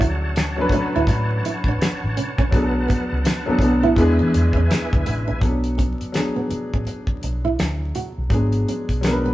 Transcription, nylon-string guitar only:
0.00 E4
0.37 muted nylon-string guitar stroke
0.74 D4
0.96 E4
1.10 muted nylon-string guitar stroke
1.46 E4
1.68 D4
1.82 muted nylon-string guitar stroke
2.17 C#4
2.39 C#4
2.88 B3
3.25 D4
3.62 muted nylon-string guitar stroke
3.83 E4
4.19 D4
4.34 muted nylon-string guitar stroke
4.57 C#4
4.70 muted nylon-string guitar stroke
5.07 B3
5.28 D4
5.78 C#4
6.36 B3
6.50 muted nylon-string guitar stroke
6.74 C#4
6.87 muted nylon-string guitar stroke
7.24 D4
7.45 E4
7.95 F#4
8.68 C#4
9.26 B3

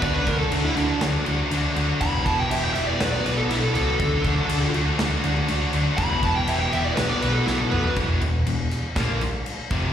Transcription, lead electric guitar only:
0.02 D5
0.14 B4
0.27 A#4
0.38 A4
0.52 D4
0.64 E4
0.76 D4
2.01 B5
2.26 A5
2.39 G5
2.51 E5
2.63 G5
2.74 E5
2.87 D5
3.00 B4
3.12 D5
3.25 B4
3.37 A4
3.49 E4
3.61 A4
3.74 A4
5.98 B5
6.24 A5
6.36 G5
6.48 E5
6.60 G5
6.72 E5
6.85 D5
6.96 B4
7.09 D5
7.21 B4
7.33 A4
7.46 E4
7.58 A4
7.71 B4

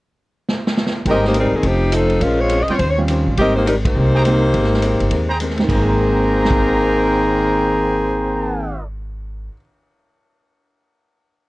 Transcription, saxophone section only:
1.10 C4 G4 A#4 D#5
1.26 A#3 D#4 G4 C5
1.39 G3 C4 D#4 A#4
1.55 D#3 A#3 C4 G#4
1.66 F3 C4 D#4 G4
1.93 F3 C4 D#4 A4
2.22 G#3 C#4 F4 A#4
2.40 G#3 C4 F4 C#5
2.62 D#5
2.73 C#5
2.79 C5
2.90 C#5
3.39 C4 G4 A#4 D#5
3.56 A#3 D#4 G4 C5
3.66 G3 C4 D#4 A#4
3.85 A#3 D#4 G4 C5
5.70 D#3 A#3 C4 G#4

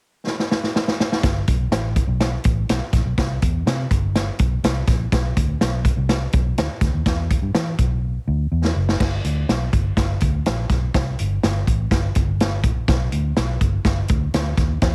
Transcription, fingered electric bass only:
1.24 G1
1.48 B1
1.71 A1
2.08 B1
2.45 A1
2.69 B1
2.93 A#1
3.05 B1
3.18 C2
3.42 E2
3.66 C3
3.91 G1
4.40 B1
4.64 C2
4.88 A#1
5.12 B1
5.37 D2
5.61 B1
5.97 C2
6.34 B1
6.58 D2
6.81 D2
6.94 D#2
7.06 E2
7.42 G2
7.55 E3
7.79 B1
8.28 D2
8.52 E2
8.76 F#1
9.00 G1
9.24 D2
9.49 B1
9.73 G1
9.97 G1
10.22 D2
10.46 A#1
10.70 B1
10.95 C2
11.19 G1
11.43 G1
11.67 A1
11.91 G1
12.16 G1
12.64 A#1
12.88 B1
13.13 D2
13.37 B1
13.61 G1
13.85 G1
14.10 D2
14.34 D2
14.57 D#2
14.82 E2

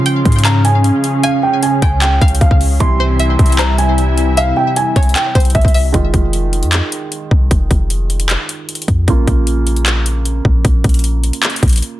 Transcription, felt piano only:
Already playing: C#3 F3 G#3 F4
2.80 C3 E3 G3 E4
5.92 D#3 G#3 F4
9.08 C#3 A#3 F4

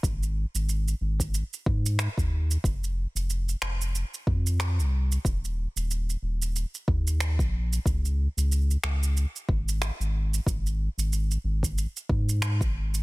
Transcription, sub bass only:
0.03 G#1
0.55 G#1
1.01 G#1
1.66 G#2
2.18 D#2
2.64 F1
3.15 F1
3.62 F1
4.27 F2
4.78 C2
5.25 D#1
5.76 D#1
6.22 D#1
6.88 D#2
7.39 A#1
7.86 C#2
8.37 C#2
8.84 C#2
9.49 G#1
10.00 G#1
10.46 G#1
10.98 G#1
11.44 G#1
12.09 G#2
12.61 G#1

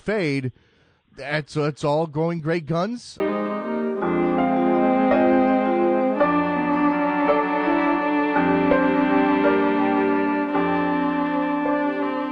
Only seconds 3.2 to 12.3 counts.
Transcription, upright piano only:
Already playing: F2 G4 C5 D5
4.02 F2
4.38 F5
5.11 G#4 C5 D#5
6.20 F2 D5
7.28 A4 D5
8.36 F2
8.71 C5
9.44 A#4 D5
10.54 F2 G4
11.65 C5 D5

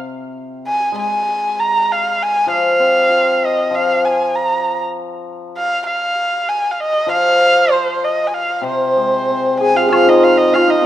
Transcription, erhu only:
0.67 G#5
0.99 G#5
1.60 A#5
1.92 F5
2.23 G#5
2.51 F5
3.45 D#5
3.75 F5
4.05 G#5
4.35 A#5
5.57 F5
5.87 F5
6.49 G#5
6.71 F5
6.80 D#5
7.12 F5
7.72 C5
8.04 D#5
8.27 G#5
8.34 F5
8.67 C5
9.60 G#5
9.76 F5
9.92 F5
10.09 D#5
10.24 F5
10.37 D#5
10.54 F5
10.70 D#5

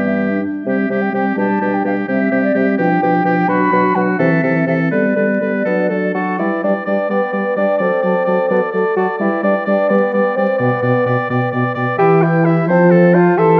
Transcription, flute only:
Already playing: E5
0.64 E5
1.02 G5
1.14 G5
1.37 A5
1.74 G5
1.87 F5
2.10 E5
2.44 D5
2.57 E5
2.79 G5
3.48 B5
3.95 F#5
4.19 E5
4.68 E5
4.91 D5
6.39 G5
6.63 G5
6.87 G5
7.10 G5
7.34 G5
7.57 G5
7.79 A5
8.04 A5
8.27 A5
8.50 A5
8.74 A5
8.96 A5
9.20 G5
9.44 G5
9.69 G5
9.91 G5
10.15 G5
10.37 G5
10.59 G5
10.83 G5
11.06 G5
11.30 G5
11.54 G5
11.75 G5
11.98 B5
12.21 G5
12.44 B5
12.68 A5
12.91 F5
13.14 A5
13.37 C6

